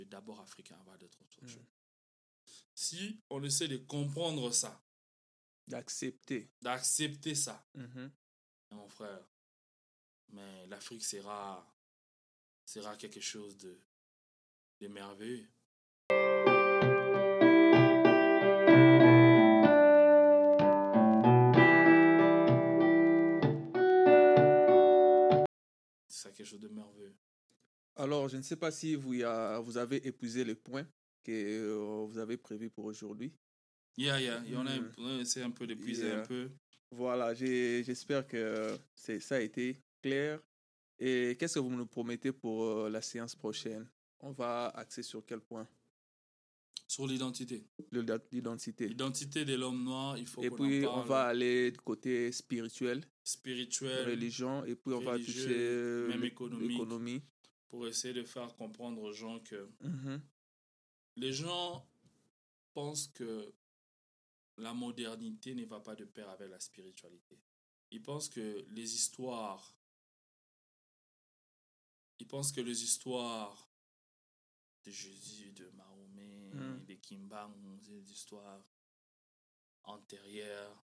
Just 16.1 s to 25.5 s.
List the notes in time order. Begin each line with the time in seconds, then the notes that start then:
Already playing: C3 G3 G4 C5
16.46 G4
16.81 C3, kick
17.14 G3
17.41 E4
17.72 C3 G4, kick
18.05 G4
18.41 G3
18.67 E4, kick
18.72 C3
19.00 B2 E4
19.35 A2
19.63 G2 D4, kick
20.59 G2, kick
20.93 A2
21.24 B2
21.53 C3 E3 G3 E4 G4, kick
21.86 E4
22.18 G3
22.47 C3, kick
22.80 G4
23.42 D3, kick
23.74 F#4
24.06 D4
24.36 D3, kick
24.68 F#4
25.30 D3, kick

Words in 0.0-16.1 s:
es d'abord africain avant d'être autre Mm. chose. Si on essaie de comprendre ça, D'accepter. d'accepter ça, Mhm. mon frère, mais l'Afrique sera, sera quelque chose de, de merveilleux.